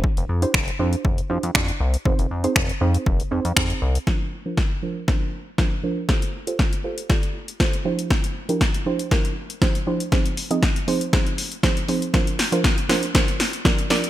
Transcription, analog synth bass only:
\new Staff \with { instrumentName = "Analog synth bass" } { \clef bass \time 4/4 \key bes \lydian \tempo 4 = 119 r16 f,,16 f,8 f,,8 f,8 f,,8 f,16 f,16 f,8 c,8 | f,,16 f,,16 f,8 f,,8 f,8 f,,8 f,16 f,16 f,8 c,8 | r1 | r1 |
r1 | r1 | r1 | }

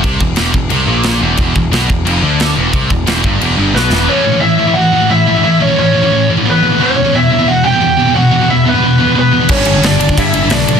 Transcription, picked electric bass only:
\new Staff \with { instrumentName = "Picked electric bass" } { \clef bass \time 4/4 \key e \minor \tempo 4 = 178 c,8 e,,8 e,,8 e,,8 c,8 ais,,4 e,,8 | e,,8 e,,8 b,,8 e,,8 f,,8 d,4 e,,8 | c,8 e,,8 e,,8 g,,8 e,,8 g,,8 b,,8 e,,8 | \key a \mixolydian r1 |
r1 | r1 | r1 | g,,8 g,,8 g,,8 g,,8 g,8 g,,8 b,,8 b,,8 | }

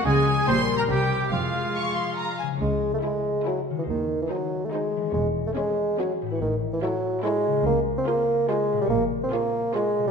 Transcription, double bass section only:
\new Staff \with { instrumentName = "Double bass section" } { \clef bass \time 3/4 \key f \minor \tempo 4 = 142 des,4 bes,,4 c,4 | f,,4 r2 | \key cis \minor cis,4 r2 | dis,4 r2 |
e,,4 r2 | a,,4 r2 | \key des \lydian des,4 r2 | bes,,4 r2 | }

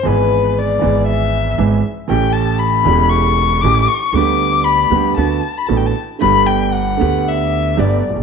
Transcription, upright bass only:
\new Staff \with { instrumentName = "Upright bass" } { \clef bass \time 4/4 \key g \major \tempo 4 = 117 gis,,4~ gis,,16. r32 gis,,4~ gis,,16. r32 gis,,16. r8 r32 | a,,4~ a,,16. r32 e,,4~ e,,16. r32 a,,16. r8 r32 | d,4~ d,16. r32 d,16. r32 d,16. r8 r32 a,,16. r8 r32 | g,,4~ g,,16. r32 d,4~ d,16. r32 g,,16. r16 a,,32 bes,,32 r32 | }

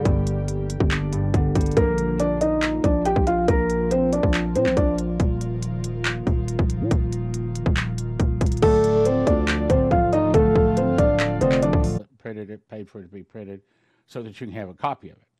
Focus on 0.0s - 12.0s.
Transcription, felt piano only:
\new Staff \with { instrumentName = "Felt piano" } { \time 4/4 \key d \phrygian \tempo 4 = 140 r1 | <bes bes'>4 <d' d''>8 <ees' ees''>4 <d' d''>8 <g' g''>8 <f' f''>8 | <bes bes'>4 <c' c''>8 <d' d''>4 <c' c''>8 <d' d''>8 r8 | r1 |
r1 | <a a'>4 <c' c''>8 <d' d''>4 <c' c''>8 <f' f''>8 <ees' ees''>8 | <a a'>4 <c' c''>8 <d' d''>4 <c' c''>8 <d' d''>8 r8 | }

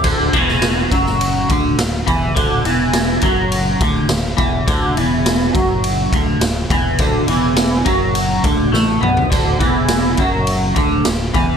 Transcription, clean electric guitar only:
\new Staff \with { instrumentName = "Clean electric guitar" } { \clef bass \time 4/4 \key d \major \tempo 4 = 104 <d, d>8 <e, e>4 <fis, fis>4 <d, d>8 d,8 <e, e>8 | <d, d>8 <e, e>4 <fis, fis>4 <d, d>8 d,8 <e, e>8 | <d, d>8 <e, e>4 <fis, fis>4 <d, d>8 d,8 <e, e>8 | <d, d>8 <e, e>4 <fis, fis>4 <d, d>8 <a, a>8 <b, b>8 |
<d, d>8 <e, e>4 <fis, fis>4 <d, d>8 d,8 <e, e>8 | }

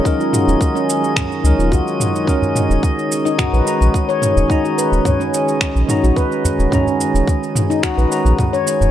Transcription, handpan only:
\new Staff \with { instrumentName = "Handpan" } { \time 4/4 \key ces \lydian \tempo 4 = 108 ees'16 f'16 ges'8 bes'16 des'16 r4 ees'16 f'16 ges'16 r8. | cis'16 r4. dis'16 fis'16 b'4 cis''16 cis'16 r16 | dis'16 fis'16 b'8 cis''16 cis'16 r4 dis'16 fis'16 b'16 r8. | cis'16 r4. dis'16 fis'16 b'4 cis''16 cis'16 r16 | }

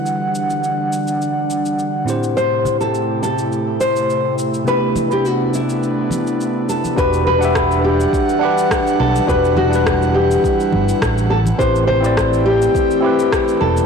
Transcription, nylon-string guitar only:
\new Staff \with { instrumentName = "Nylon-string guitar" } { \time 4/4 \key e \minor \tempo 4 = 104 r1 | c''8. a'8. a'4 c''4 r8 | b'8. g'16 fis'8 e'2 a'8 | b'8 b'4 g'2 a'8 |
b'8 fis'4 g'2 a'8 | c''8 c''4 g'2 a'8 | }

